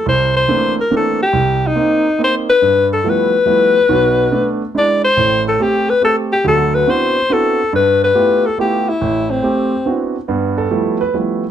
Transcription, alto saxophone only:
X:1
M:3/4
L:1/8
Q:"Swing" 1/4=141
K:Gmix
V:1 name="Alto saxophone"
c c2 _B A G- | G _E3 c B- | B A B4- | B3 z d c- |
c A G B A G | A B c2 A2 | B B2 A G E- | E C4 z |
z6 |]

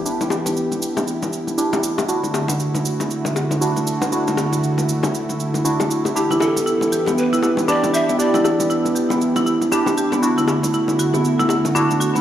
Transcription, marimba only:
X:1
M:4/4
L:1/16
Q:"Swing 16ths" 1/4=118
K:Em
V:1 name="Marimba"
z16 | z16 | z16 | z E E z E z G B, z E E z D z G B, |
z E E z E z G B, z E E z D z G B, | z E E z E z F B, z E E z D z F B, |]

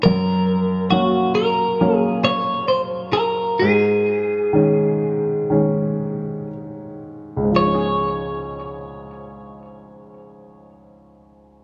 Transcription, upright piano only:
X:1
M:4/4
L:1/8
Q:1/4=61
K:Db
V:1 name="Upright piano" clef=bass
G,,2 [G,B,D]2 [G,B,D]2 z2 | A,,2 [E,A,D]2 [E,A,D]2 z2 | [D,,A,,F,A,DA]8 |]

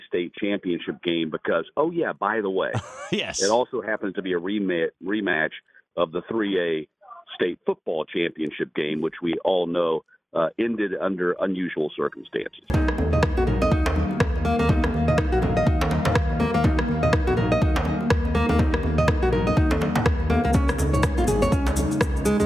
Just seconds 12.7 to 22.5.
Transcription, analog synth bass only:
X:1
M:4/4
L:1/16
Q:"Swing 16ths" 1/4=123
K:Db
V:1 name="Analog synth bass" clef=bass
z2 E,,3 B,,,3 E,,3 z E,,3 E,,- | E,,2 E,,3 B,,,3 E,,3 z E,,3 E,,- | E,,2 E,,3 B,,,3 E,,3 z E,,3 E,,- | E,,2 E,,3 B,,,3 E,,3 z E,,3 D,,- |
D,,2 D,,3 A,,,3 D,,3 z D,,3 D,, |]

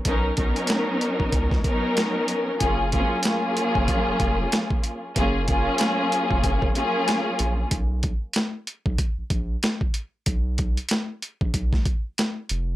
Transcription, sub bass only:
X:1
M:4/4
L:1/16
Q:"Swing 16ths" 1/4=94
K:F#
V:1 name="Sub bass" clef=bass
B,,,2 B,,, z4 A,,, C,,2 z6 | F,,,3 z4 F,,, z E,,, E,,,2 z4 | F,,,4 z3 E,,, F,,,2 z4 A,,,2 | B,,,3 z4 B,,, z _B,,, B,,,2 z4 |
B,,,4 z3 _B,,, =B,,,2 z4 =F,,,2 |]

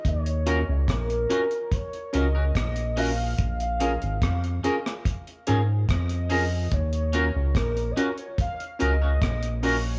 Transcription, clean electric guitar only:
X:1
M:4/4
L:1/16
Q:1/4=72
K:Ebm
V:1 name="Clean electric guitar"
z2 [DGB] z3 [DGB] z3 [DGB] [DGB] z2 [DGB] z | z2 [DAB] z3 [DAB] z3 [DAB] z3 [DAB] z | z2 [DGB] z3 [DGB] z3 [DGB] [DGB] z2 [DGB] z |]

